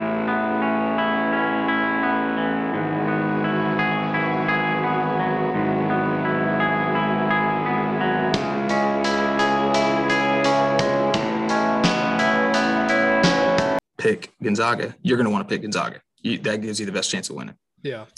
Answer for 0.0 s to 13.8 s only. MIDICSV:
0, 0, Header, 1, 6, 480
1, 0, Start_track
1, 0, Key_signature, 4, "major"
1, 0, Tempo, 700935
1, 1872, Time_signature, 4, 2, 24, 8
1, 9441, End_track
2, 0, Start_track
2, 0, Title_t, "Vibraphone"
2, 0, Program_c, 0, 11
2, 5711, Note_on_c, 0, 76, 53
2, 5951, Note_on_c, 0, 75, 52
2, 5952, Note_off_c, 0, 76, 0
2, 6426, Note_on_c, 0, 73, 49
2, 6432, Note_off_c, 0, 75, 0
2, 6669, Note_off_c, 0, 73, 0
2, 6670, Note_on_c, 0, 76, 64
2, 6905, Note_on_c, 0, 73, 51
2, 6911, Note_off_c, 0, 76, 0
2, 7141, Note_off_c, 0, 73, 0
2, 7149, Note_on_c, 0, 73, 53
2, 7630, Note_off_c, 0, 73, 0
2, 7874, Note_on_c, 0, 75, 55
2, 8345, Note_on_c, 0, 73, 52
2, 8351, Note_off_c, 0, 75, 0
2, 8587, Note_off_c, 0, 73, 0
2, 8589, Note_on_c, 0, 76, 71
2, 8828, Note_off_c, 0, 76, 0
2, 8828, Note_on_c, 0, 73, 60
2, 9056, Note_off_c, 0, 73, 0
2, 9441, End_track
3, 0, Start_track
3, 0, Title_t, "Clean electric guitar"
3, 0, Program_c, 1, 27
3, 0, Note_on_c, 1, 45, 45
3, 0, Note_on_c, 1, 52, 46
3, 0, Note_on_c, 1, 64, 43
3, 190, Note_on_c, 1, 59, 45
3, 424, Note_on_c, 1, 61, 40
3, 670, Note_off_c, 1, 64, 0
3, 673, Note_on_c, 1, 64, 47
3, 900, Note_off_c, 1, 61, 0
3, 908, Note_on_c, 1, 61, 38
3, 1150, Note_off_c, 1, 45, 0
3, 1151, Note_off_c, 1, 64, 0
3, 1153, Note_on_c, 1, 64, 47
3, 1388, Note_off_c, 1, 59, 0
3, 1391, Note_on_c, 1, 59, 44
3, 1623, Note_off_c, 1, 52, 0
3, 1626, Note_on_c, 1, 52, 44
3, 1871, Note_off_c, 1, 61, 0
3, 1874, Note_on_c, 1, 44, 52
3, 2108, Note_off_c, 1, 59, 0
3, 2110, Note_on_c, 1, 59, 40
3, 2358, Note_off_c, 1, 64, 0
3, 2358, Note_on_c, 1, 64, 44
3, 2595, Note_on_c, 1, 68, 50
3, 2833, Note_off_c, 1, 64, 0
3, 2836, Note_on_c, 1, 64, 45
3, 3068, Note_off_c, 1, 68, 0
3, 3071, Note_on_c, 1, 68, 53
3, 3075, Note_off_c, 1, 44, 0
3, 3305, Note_off_c, 1, 59, 0
3, 3313, Note_on_c, 1, 59, 46
3, 3556, Note_off_c, 1, 52, 0
3, 3559, Note_on_c, 1, 54, 50
3, 3797, Note_on_c, 1, 44, 47
3, 4032, Note_off_c, 1, 59, 0
3, 4040, Note_on_c, 1, 59, 43
3, 4277, Note_off_c, 1, 64, 0
3, 4280, Note_on_c, 1, 64, 42
3, 4518, Note_off_c, 1, 68, 0
3, 4521, Note_on_c, 1, 68, 48
3, 4757, Note_off_c, 1, 54, 0
3, 4758, Note_off_c, 1, 64, 0
3, 4760, Note_on_c, 1, 64, 47
3, 4995, Note_off_c, 1, 68, 0
3, 4996, Note_off_c, 1, 44, 0
3, 5003, Note_on_c, 1, 68, 54
3, 5237, Note_off_c, 1, 59, 0
3, 5246, Note_on_c, 1, 59, 45
3, 5483, Note_on_c, 1, 54, 47
3, 5718, Note_off_c, 1, 54, 0
3, 5718, Note_off_c, 1, 68, 0
3, 5720, Note_off_c, 1, 59, 0
3, 5723, Note_on_c, 1, 49, 52
3, 5960, Note_on_c, 1, 61, 45
3, 6193, Note_off_c, 1, 64, 0
3, 6196, Note_on_c, 1, 64, 45
3, 6431, Note_on_c, 1, 68, 52
3, 6671, Note_off_c, 1, 64, 0
3, 6674, Note_on_c, 1, 64, 47
3, 6906, Note_off_c, 1, 68, 0
3, 6914, Note_on_c, 1, 68, 55
3, 6917, Note_off_c, 1, 49, 0
3, 7151, Note_off_c, 1, 61, 0
3, 7159, Note_on_c, 1, 61, 49
3, 7401, Note_on_c, 1, 56, 49
3, 7632, Note_off_c, 1, 68, 0
3, 7634, Note_off_c, 1, 61, 0
3, 7635, Note_on_c, 1, 45, 58
3, 7636, Note_off_c, 1, 56, 0
3, 7878, Note_on_c, 1, 61, 50
3, 8110, Note_off_c, 1, 64, 0
3, 8112, Note_on_c, 1, 59, 48
3, 8348, Note_on_c, 1, 64, 56
3, 8587, Note_off_c, 1, 59, 0
3, 8589, Note_on_c, 1, 59, 51
3, 8828, Note_off_c, 1, 64, 0
3, 8830, Note_off_c, 1, 45, 0
3, 8831, Note_on_c, 1, 64, 54
3, 9058, Note_off_c, 1, 61, 0
3, 9066, Note_on_c, 1, 61, 48
3, 9302, Note_on_c, 1, 57, 56
3, 9441, Note_off_c, 1, 57, 0
3, 9441, Note_off_c, 1, 59, 0
3, 9441, Note_off_c, 1, 61, 0
3, 9441, Note_off_c, 1, 64, 0
3, 9441, End_track
4, 0, Start_track
4, 0, Title_t, "String section"
4, 0, Program_c, 2, 48
4, 0, Note_on_c, 2, 49, 46
4, 0, Note_on_c, 2, 52, 42
4, 0, Note_on_c, 2, 57, 48
4, 0, Note_on_c, 2, 59, 46
4, 0, Note_on_c, 2, 64, 39
4, 1847, Note_off_c, 2, 64, 0
4, 1848, Note_off_c, 2, 49, 0
4, 1854, Note_off_c, 2, 57, 0
4, 1854, Note_off_c, 2, 59, 0
4, 1870, Note_on_c, 2, 54, 51
4, 1870, Note_on_c, 2, 66, 61
4, 1874, Note_on_c, 2, 56, 53
4, 1875, Note_on_c, 2, 59, 50
4, 3774, Note_off_c, 2, 66, 0
4, 3789, Note_on_c, 2, 64, 61
4, 5685, Note_off_c, 2, 54, 0
4, 5688, Note_off_c, 2, 59, 0
4, 5689, Note_off_c, 2, 52, 0
4, 5719, Note_on_c, 2, 49, 56
4, 5720, Note_on_c, 2, 52, 47
4, 5723, Note_on_c, 2, 68, 61
4, 7605, Note_off_c, 2, 56, 0
4, 7616, Note_off_c, 2, 68, 0
4, 7632, Note_on_c, 2, 57, 53
4, 7632, Note_on_c, 2, 59, 57
4, 9441, Note_off_c, 2, 49, 0
4, 9441, Note_off_c, 2, 52, 0
4, 9441, Note_off_c, 2, 57, 0
4, 9441, Note_off_c, 2, 59, 0
4, 9441, Note_off_c, 2, 64, 0
4, 9441, End_track
5, 0, Start_track
5, 0, Title_t, "Fingered electric bass"
5, 0, Program_c, 3, 33
5, 0, Note_on_c, 3, 33, 52
5, 1841, Note_off_c, 3, 33, 0
5, 1874, Note_on_c, 3, 32, 54
5, 3767, Note_off_c, 3, 32, 0
5, 3791, Note_on_c, 3, 32, 55
5, 5685, Note_off_c, 3, 32, 0
5, 5708, Note_on_c, 3, 37, 53
5, 7601, Note_off_c, 3, 37, 0
5, 7627, Note_on_c, 3, 33, 59
5, 9441, Note_off_c, 3, 33, 0
5, 9441, End_track
6, 0, Start_track
6, 0, Title_t, "Drums"
6, 5712, Note_on_c, 9, 36, 62
6, 5713, Note_on_c, 9, 42, 44
6, 5780, Note_off_c, 9, 36, 0
6, 5782, Note_off_c, 9, 42, 0
6, 5953, Note_on_c, 9, 42, 40
6, 6021, Note_off_c, 9, 42, 0
6, 6193, Note_on_c, 9, 42, 56
6, 6262, Note_off_c, 9, 42, 0
6, 6432, Note_on_c, 9, 42, 46
6, 6500, Note_off_c, 9, 42, 0
6, 6672, Note_on_c, 9, 42, 60
6, 6741, Note_off_c, 9, 42, 0
6, 6913, Note_on_c, 9, 42, 44
6, 6982, Note_off_c, 9, 42, 0
6, 7152, Note_on_c, 9, 42, 59
6, 7220, Note_off_c, 9, 42, 0
6, 7390, Note_on_c, 9, 36, 68
6, 7391, Note_on_c, 9, 42, 52
6, 7459, Note_off_c, 9, 36, 0
6, 7459, Note_off_c, 9, 42, 0
6, 7628, Note_on_c, 9, 42, 46
6, 7629, Note_on_c, 9, 36, 62
6, 7696, Note_off_c, 9, 42, 0
6, 7697, Note_off_c, 9, 36, 0
6, 7868, Note_on_c, 9, 42, 46
6, 7936, Note_off_c, 9, 42, 0
6, 8106, Note_on_c, 9, 38, 69
6, 8106, Note_on_c, 9, 42, 56
6, 8175, Note_off_c, 9, 38, 0
6, 8175, Note_off_c, 9, 42, 0
6, 8347, Note_on_c, 9, 42, 49
6, 8416, Note_off_c, 9, 42, 0
6, 8586, Note_on_c, 9, 42, 60
6, 8655, Note_off_c, 9, 42, 0
6, 8824, Note_on_c, 9, 42, 42
6, 8892, Note_off_c, 9, 42, 0
6, 9063, Note_on_c, 9, 38, 85
6, 9063, Note_on_c, 9, 42, 54
6, 9131, Note_off_c, 9, 38, 0
6, 9131, Note_off_c, 9, 42, 0
6, 9302, Note_on_c, 9, 36, 76
6, 9302, Note_on_c, 9, 42, 54
6, 9370, Note_off_c, 9, 42, 0
6, 9371, Note_off_c, 9, 36, 0
6, 9441, End_track
0, 0, End_of_file